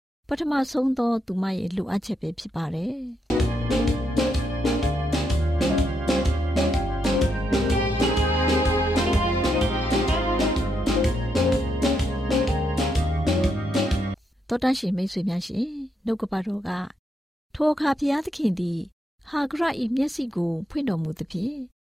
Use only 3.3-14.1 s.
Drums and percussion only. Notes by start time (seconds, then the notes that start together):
3.40 kick, closed hi-hat
3.71 snare, closed hi-hat
3.87 kick, closed hi-hat
4.17 snare, closed hi-hat
4.34 kick, closed hi-hat
4.65 snare, closed hi-hat
4.83 kick, closed hi-hat
5.12 snare, closed hi-hat
5.30 kick, closed hi-hat
5.61 snare, closed hi-hat
5.78 kick, closed hi-hat
6.08 snare, closed hi-hat
6.25 kick, closed hi-hat
6.56 snare, closed hi-hat
6.74 kick, closed hi-hat
7.04 snare, closed hi-hat
7.21 kick, closed hi-hat
7.53 snare, closed hi-hat
7.70 kick, closed hi-hat
8.00 snare, closed hi-hat
8.17 kick, closed hi-hat
8.48 snare, closed hi-hat
8.65 kick, closed hi-hat
8.96 snare, closed hi-hat
9.13 kick, closed hi-hat
9.44 snare, closed hi-hat
9.61 kick, closed hi-hat
9.90 snare, closed hi-hat
10.08 kick, closed hi-hat
10.39 snare, closed hi-hat
10.56 kick, closed hi-hat
10.86 snare, closed hi-hat
11.04 kick, closed hi-hat
11.35 snare, closed hi-hat
11.52 kick, closed hi-hat
11.82 snare, closed hi-hat
11.99 kick, closed hi-hat
12.31 snare, closed hi-hat
12.47 kick, closed hi-hat
12.77 snare, closed hi-hat
12.95 kick, closed hi-hat
13.27 snare, closed hi-hat
13.44 kick, closed hi-hat
13.74 snare, closed hi-hat
13.91 kick, closed hi-hat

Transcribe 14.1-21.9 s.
တောတရှင်မိတ်ဆွေများရှင်နှုတ်ကပတော်ကထိုအခါဘုရားသခင်သည်ဟာဂရ၏မျက်စိကို ဖွင့်တော်မူသဖြင့်